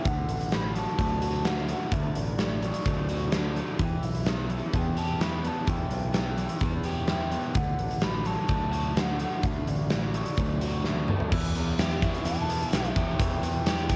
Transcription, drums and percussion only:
0.05 kick loud
0.05 closed hi-hat medium
0.29 closed hi-hat medium
0.41 closed hi-hat medium
0.52 snare loud
0.52 closed hi-hat medium
0.76 closed hi-hat medium
0.99 kick medium
0.99 closed hi-hat medium
1.22 closed hi-hat medium
1.45 snare loud
1.45 closed hi-hat medium
1.58 snare soft
1.69 closed hi-hat medium
1.92 kick loud
1.92 closed hi-hat medium
2.16 closed hi-hat medium
2.39 snare loud
2.39 closed hi-hat medium
2.63 closed hi-hat medium
2.74 closed hi-hat medium
2.86 kick loud
2.86 closed hi-hat medium
3.09 closed hi-hat medium
3.32 snare loud
3.32 closed hi-hat medium
3.56 closed hi-hat medium
3.79 kick medium
3.79 closed hi-hat medium
4.03 closed hi-hat medium
4.15 closed hi-hat medium
4.26 snare loud
4.26 closed hi-hat medium
4.50 closed hi-hat medium
4.73 kick loud
4.73 closed hi-hat medium
4.97 closed hi-hat medium
5.21 snare loud
5.21 closed hi-hat medium
5.44 closed hi-hat medium
5.67 kick loud
5.67 closed hi-hat medium
5.91 closed hi-hat medium
6.14 snare loud
6.14 closed hi-hat medium
6.38 closed hi-hat medium
6.49 closed hi-hat medium
6.61 kick loud
6.61 closed hi-hat medium
6.84 closed hi-hat medium
7.08 snare loud
7.08 closed hi-hat medium
7.32 closed hi-hat medium
7.55 kick loud
7.55 closed hi-hat medium
7.79 closed hi-hat medium
7.91 closed hi-hat medium
8.02 snare loud
8.02 closed hi-hat medium
8.25 closed hi-hat medium
8.49 kick loud
8.49 closed hi-hat medium
8.73 closed hi-hat medium
8.97 snare loud
8.97 closed hi-hat medium
9.20 closed hi-hat medium
9.43 kick loud
9.43 closed hi-hat medium
9.67 closed hi-hat medium
9.90 snare loud
9.90 closed hi-hat medium
10.14 closed hi-hat medium
10.26 closed hi-hat medium
10.37 kick loud
10.37 closed hi-hat medium
10.61 closed hi-hat medium
10.84 snare medium
10.96 high tom medium
11.08 mid tom medium
11.20 floor tom medium
11.32 kick loud
11.32 crash loud
11.44 closed hi-hat soft
11.55 closed hi-hat medium
11.79 snare loud
11.79 closed hi-hat loud
11.91 closed hi-hat soft
12.02 kick medium
12.02 closed hi-hat medium
12.14 closed hi-hat soft
12.25 closed hi-hat medium
12.50 closed hi-hat medium
12.61 closed hi-hat medium
12.73 snare loud
12.73 closed hi-hat loud
12.85 closed hi-hat soft
12.96 kick medium
12.96 closed hi-hat medium
13.19 kick loud
13.19 closed hi-hat loud
13.43 closed hi-hat medium
13.66 snare loud
13.66 closed hi-hat loud
13.78 closed hi-hat medium
13.89 kick medium
13.89 closed hi-hat medium

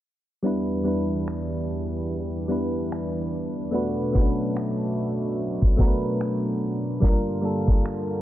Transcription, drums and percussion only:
1.28 finger snap loud
2.92 finger snap medium
4.15 kick medium
4.57 finger snap loud
5.62 kick medium
5.79 kick medium
6.21 finger snap medium
7.02 kick loud
7.68 kick medium
7.86 finger snap loud

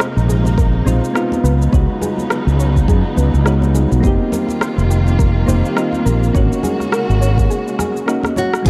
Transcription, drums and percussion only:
0.00 cross-stick loud
0.00 shaker soft
0.18 shaker soft
0.30 shaker medium
0.45 high conga medium
0.45 shaker soft
0.58 kick loud
0.58 shaker soft
0.86 high conga medium
0.86 shaker medium
1.04 shaker soft
1.15 cross-stick medium
1.15 shaker soft
1.32 high conga medium
1.32 shaker soft
1.45 shaker medium
1.62 shaker soft
1.72 kick loud
1.72 high conga medium
1.72 shaker soft
2.02 low conga medium
2.02 shaker medium
2.18 high conga medium
2.18 shaker soft
2.30 cross-stick medium
2.30 shaker soft
2.48 shaker soft
2.60 shaker medium
2.76 kick medium
2.76 high conga medium
2.76 shaker soft
2.88 kick loud
2.88 shaker soft
3.17 high conga medium
3.17 low conga medium
3.17 shaker medium
3.34 shaker soft
3.46 cross-stick medium
3.46 shaker soft
3.62 high conga medium
3.62 shaker soft
3.75 low conga medium
3.75 shaker medium
3.92 shaker soft
4.03 kick loud
4.03 high conga medium
4.03 shaker soft
4.32 low conga medium
4.32 shaker medium
4.49 high conga medium
4.49 shaker soft
4.61 cross-stick medium
4.61 shaker soft
4.79 shaker soft
4.91 shaker medium
5.07 high conga medium
5.07 shaker soft
5.19 kick loud
5.19 shaker soft
5.47 high conga medium
5.47 shaker medium
5.65 shaker soft
5.77 cross-stick medium
5.77 shaker soft
5.93 high conga medium
5.93 shaker soft
6.06 shaker medium
6.23 shaker soft
6.35 kick loud
6.35 high conga medium
6.35 shaker soft
6.52 shaker soft
6.63 low conga medium
6.63 shaker medium
6.80 cross-stick soft
6.80 high conga medium
6.80 shaker soft
6.92 cross-stick medium
6.92 shaker soft
7.10 shaker soft
7.22 shaker medium
7.38 kick medium
7.38 high conga medium
7.38 shaker soft
7.51 shaker soft
7.68 shaker soft
7.79 cross-stick medium
7.79 high conga medium
7.79 low conga medium
7.79 shaker medium
7.97 shaker soft
8.08 cross-stick medium
8.08 shaker soft
8.23 cross-stick medium
8.23 high conga medium
8.23 shaker soft
8.36 low conga medium
8.36 shaker medium
8.54 cross-stick medium
8.54 shaker soft
8.65 kick loud
8.65 closed hi-hat medium
8.65 high conga medium

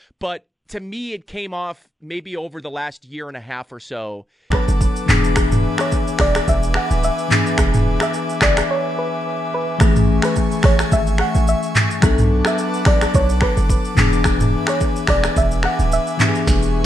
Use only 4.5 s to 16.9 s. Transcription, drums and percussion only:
4.52 finger snap medium
4.52 kick loud
4.52 cross-stick medium
4.68 shaker medium
4.81 kick loud
4.81 shaker medium
4.96 shaker medium
5.09 clap loud
5.09 mid tom loud
5.09 shaker medium
5.24 shaker medium
5.36 finger snap medium
5.36 kick loud
5.36 cross-stick loud
5.36 shaker medium
5.52 mid tom loud
5.52 shaker medium
5.78 finger snap medium
5.78 cross-stick loud
5.78 shaker soft
5.92 kick medium
5.92 shaker medium
6.07 shaker medium
6.19 finger snap medium
6.19 kick loud
6.19 cross-stick loud
6.19 open hi-hat medium
6.35 finger snap medium
6.35 cross-stick loud
6.35 shaker medium
6.48 kick medium
6.48 shaker medium
6.63 shaker medium
6.74 finger snap medium
6.74 cross-stick medium
6.91 shaker medium
7.03 shaker medium
7.18 shaker medium
7.31 clap loud
7.31 mid tom medium
7.31 shaker medium
7.46 shaker medium
7.58 finger snap medium
7.58 kick loud
7.58 cross-stick loud
7.58 shaker medium
7.74 mid tom loud
7.74 shaker medium
8.00 finger snap medium
8.00 cross-stick loud
8.00 shaker soft
8.14 shaker medium
8.29 shaker medium
8.41 finger snap medium
8.41 kick loud
8.41 cross-stick loud
8.41 clap loud
8.41 open hi-hat medium
8.41 shaker soft
8.57 finger snap medium
8.57 cross-stick loud
8.57 shaker medium
9.80 finger snap medium
9.80 kick loud
9.80 cross-stick loud
9.80 shaker medium
9.96 mid tom loud
9.96 shaker medium
10.22 finger snap medium
10.22 cross-stick loud
10.22 shaker medium
10.36 kick medium
10.36 shaker medium
10.52 shaker medium
10.63 finger snap medium
10.63 kick medium
10.63 cross-stick loud
10.63 open hi-hat medium
10.79 finger snap medium
10.79 cross-stick loud
10.79 shaker medium
10.92 kick medium
10.92 shaker medium
11.07 shaker medium
11.18 finger snap medium
11.18 cross-stick medium
11.35 shaker medium
11.47 shaker medium
11.63 shaker medium
11.75 clap loud
11.75 mid tom medium
11.75 shaker medium
11.91 shaker medium
12.02 finger snap medium
12.02 kick loud
12.02 cross-stick loud
12.02 shaker medium
12.18 mid tom loud
12.18 shaker medium
12.45 finger snap medium
12.45 cross-stick loud
12.45 shaker medium
12.58 shaker medium
12.74 shaker medium
12.85 finger snap medium
12.85 kick medium
12.85 cross-stick loud
12.85 open hi-hat medium
13.01 finger snap medium
13.01 cross-stick medium
13.01 shaker medium
13.14 kick medium
13.14 shaker medium
13.29 shaker medium
13.41 finger snap medium
13.41 kick medium
13.41 cross-stick medium
13.57 shaker medium
13.69 kick loud
13.69 shaker medium
13.85 shaker medium
13.97 clap loud
13.97 mid tom loud
13.97 shaker medium
14.13 shaker medium
14.24 finger snap medium
14.24 kick loud
14.24 cross-stick loud
14.24 shaker medium
14.40 mid tom loud
14.40 shaker medium
14.67 finger snap medium
14.67 cross-stick loud
14.67 shaker medium
14.80 kick medium
14.80 shaker medium
14.96 shaker medium
15.07 finger snap medium
15.07 kick medium
15.07 cross-stick loud
15.07 open hi-hat medium
15.24 finger snap medium
15.24 cross-stick loud
15.24 shaker medium
15.36 kick medium
15.36 shaker medium
15.51 shaker medium
15.63 finger snap medium
15.63 cross-stick medium
15.79 shaker medium
15.92 shaker medium
16.07 shaker medium
16.20 clap loud
16.20 mid tom medium
16.20 shaker medium
16.35 shaker medium
16.47 kick loud
16.47 snare medium
16.47 shaker medium
16.63 shaker medium

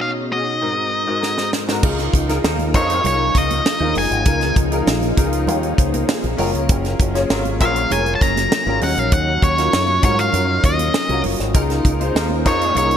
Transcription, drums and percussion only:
1.23 snare medium
1.38 snare medium
1.53 snare medium
1.69 snare medium
1.83 kick loud
1.83 crash loud
1.83 muted conga soft
1.98 snare soft
1.98 closed hi-hat soft
2.14 kick medium
2.14 closed hi-hat medium
2.14 muted conga soft
2.29 snare soft
2.29 closed hi-hat soft
2.44 snare loud
2.59 closed hi-hat soft
2.59 high conga medium
2.74 kick loud
2.74 closed hi-hat medium
2.74 muted conga soft
2.90 closed hi-hat medium
3.04 closed hi-hat medium
3.04 low conga medium
3.35 kick medium
3.35 closed hi-hat medium
3.35 muted conga soft
3.50 closed hi-hat medium
3.50 high conga medium
3.66 snare loud
3.66 muted conga soft
3.66 high conga soft
3.81 high conga medium
3.95 open hi-hat medium
3.95 low conga medium
4.12 closed hi-hat soft
4.25 kick loud
4.25 closed hi-hat medium
4.25 muted conga soft
4.41 snare soft
4.41 closed hi-hat soft
4.56 kick loud
4.56 closed hi-hat medium
4.56 muted conga soft
4.72 closed hi-hat soft
4.87 snare loud
4.87 muted conga soft
5.01 closed hi-hat soft
5.01 high conga medium
5.17 kick medium
5.17 closed hi-hat medium
5.17 muted conga soft
5.33 closed hi-hat medium
5.47 closed hi-hat medium
5.47 muted conga soft
5.47 low conga medium
5.63 closed hi-hat soft
5.78 kick loud
5.78 closed hi-hat medium
5.78 muted conga soft
5.94 closed hi-hat medium
5.94 high conga medium
6.09 snare loud
6.09 muted conga soft
6.09 high conga soft
6.24 closed hi-hat soft
6.24 high conga medium
6.38 open hi-hat medium
6.38 low conga medium
6.55 closed hi-hat soft
6.69 kick loud
6.69 closed hi-hat medium
6.69 muted conga soft
6.85 snare soft
6.85 closed hi-hat soft
7.00 kick loud
7.00 closed hi-hat medium
7.15 snare soft
7.15 closed hi-hat soft
7.30 snare loud
7.45 closed hi-hat soft
7.45 high conga medium
7.60 kick medium
7.60 closed hi-hat medium
7.76 closed hi-hat medium
7.90 closed hi-hat medium
7.90 muted conga soft
7.90 low conga medium
8.06 closed hi-hat soft
8.21 kick medium
8.21 closed hi-hat medium
8.37 snare soft
8.37 closed hi-hat medium
8.37 high conga medium
8.52 snare loud
8.52 muted conga soft
8.52 high conga soft
8.68 high conga medium
8.81 open hi-hat medium
8.81 muted conga soft
8.81 low conga medium
8.97 closed hi-hat medium
9.12 kick loud
9.12 closed hi-hat medium
9.42 kick loud
9.42 closed hi-hat medium
9.58 snare soft
9.58 closed hi-hat soft
9.73 snare loud
9.73 muted conga soft
9.88 high conga medium
10.02 kick loud
10.02 closed hi-hat medium
10.02 low conga medium
10.19 closed hi-hat medium
10.32 closed hi-hat medium
10.32 low conga medium
10.64 kick medium
10.64 closed hi-hat medium
10.79 closed hi-hat medium
10.79 high conga medium
10.94 snare loud
10.94 muted conga soft
10.94 high conga medium
11.09 closed hi-hat soft
11.09 high conga medium
11.24 open hi-hat medium
11.24 muted conga soft
11.24 low conga medium
11.40 snare soft
11.40 closed hi-hat soft
11.54 kick loud
11.54 closed hi-hat loud
11.54 muted conga soft
11.70 snare soft
11.70 closed hi-hat soft
11.85 kick medium
11.85 closed hi-hat medium
12.01 closed hi-hat soft
12.16 snare loud
12.16 muted conga soft
12.30 high conga medium
12.46 kick medium
12.46 closed hi-hat medium
12.61 closed hi-hat medium
12.75 closed hi-hat medium
12.75 low conga medium
12.91 closed hi-hat soft

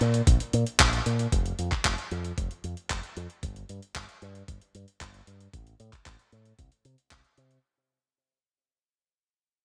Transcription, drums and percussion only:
0.01 closed hi-hat soft
0.14 closed hi-hat soft
0.27 kick loud
0.27 closed hi-hat medium
0.40 closed hi-hat soft
0.53 closed hi-hat medium
0.67 closed hi-hat soft
0.80 kick loud
0.80 clap loud
0.80 closed hi-hat medium
0.93 closed hi-hat soft
1.06 closed hi-hat medium
1.19 closed hi-hat soft
1.32 kick loud
1.32 closed hi-hat medium
1.46 closed hi-hat soft
1.59 closed hi-hat medium
1.72 kick medium
1.72 clap soft
1.72 closed hi-hat soft
1.85 kick loud
1.85 clap loud
1.85 closed hi-hat medium
1.98 closed hi-hat soft
2.11 closed hi-hat soft
2.25 closed hi-hat soft
2.38 kick loud
2.38 closed hi-hat medium
2.51 closed hi-hat soft
2.64 closed hi-hat medium
2.77 closed hi-hat soft
2.90 kick loud
2.90 clap loud
2.90 closed hi-hat medium
3.03 closed hi-hat soft
3.17 closed hi-hat medium
3.30 closed hi-hat soft
3.43 kick loud
3.43 closed hi-hat medium
3.56 closed hi-hat soft
3.69 closed hi-hat medium
3.82 closed hi-hat soft
3.96 kick loud
3.96 clap loud
3.96 closed hi-hat medium
4.09 closed hi-hat soft
4.22 closed hi-hat soft
4.35 closed hi-hat soft
4.48 kick loud
4.48 closed hi-hat medium
4.62 closed hi-hat soft
4.75 closed hi-hat medium
4.88 closed hi-hat soft
5.01 kick loud
5.01 clap loud
5.01 closed hi-hat medium
5.14 closed hi-hat soft
5.27 closed hi-hat medium
5.40 closed hi-hat soft
5.53 kick loud
5.53 closed hi-hat medium
5.67 closed hi-hat soft
5.80 closed hi-hat medium
5.93 kick medium
5.93 clap soft
5.93 closed hi-hat soft
6.06 kick loud
6.06 clap loud
6.06 closed hi-hat medium
6.19 closed hi-hat soft
6.32 closed hi-hat soft
6.45 closed hi-hat soft
6.59 kick loud
6.59 closed hi-hat medium
6.72 closed hi-hat soft
6.85 closed hi-hat medium
6.98 closed hi-hat soft
7.11 kick loud
7.11 clap loud
7.11 closed hi-hat medium
7.24 closed hi-hat soft
7.38 closed hi-hat medium
7.51 closed hi-hat soft

